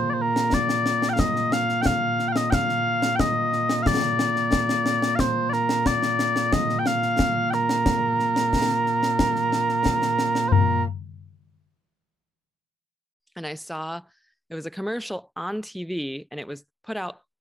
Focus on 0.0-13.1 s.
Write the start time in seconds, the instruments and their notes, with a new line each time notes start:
Already playing: bagpipes A#2 A#3
0.10 bagpipes C5 D5
0.22 bagpipes A#4
0.36 snare
0.53 bagpipes D5, concert bass drum, snare
0.69 snare
0.86 snare
1.02 snare
1.09 bagpipes G5
1.13 bagpipes F5
1.19 bagpipes D#5, concert bass drum, snare
1.36 snare
1.52 bagpipes F5, snare
1.69 snare
1.82 bagpipes G5, concert bass drum, snare
1.86 bagpipes F5
2.19 snare
2.28 bagpipes G5
2.32 bagpipes F5, snare
2.37 bagpipes D#5
2.50 bagpipes F5 G5, concert bass drum, snare
2.69 snare
3.02 snare
3.16 bagpipes G5, concert bass drum, snare
3.20 bagpipes D#5
3.53 snare
3.69 snare
3.83 bagpipes F5, concert bass drum, snare
3.87 bagpipes D5
4.03 snare
4.19 snare
4.36 snare
4.53 concert bass drum, snare
4.69 snare
4.86 snare
5.02 snare
5.16 bagpipes F5, concert bass drum, snare
5.20 bagpipes C5
5.49 bagpipes A#4 D5, snare
5.69 snare
5.86 bagpipes D5, concert bass drum, snare
6.03 snare
6.19 snare
6.36 snare
6.53 bagpipes D#5, concert bass drum, snare
6.69 snare
6.79 bagpipes G5
6.86 bagpipes F5, snare
7.02 snare
7.19 concert bass drum, snare
7.50 bagpipes A#4 G5, snare
7.69 snare
7.86 concert bass drum, snare
8.20 snare
8.36 snare
8.53 concert bass drum, snare
8.70 snare
8.86 snare
9.03 snare
9.19 concert bass drum, snare
9.36 snare
9.52 snare
9.69 snare
9.86 concert bass drum, snare
10.02 snare
10.19 snare
10.35 snare
10.48 bagpipes A#4 C5, mid tom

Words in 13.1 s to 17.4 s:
And I saw it was a commercial on TV and it was put out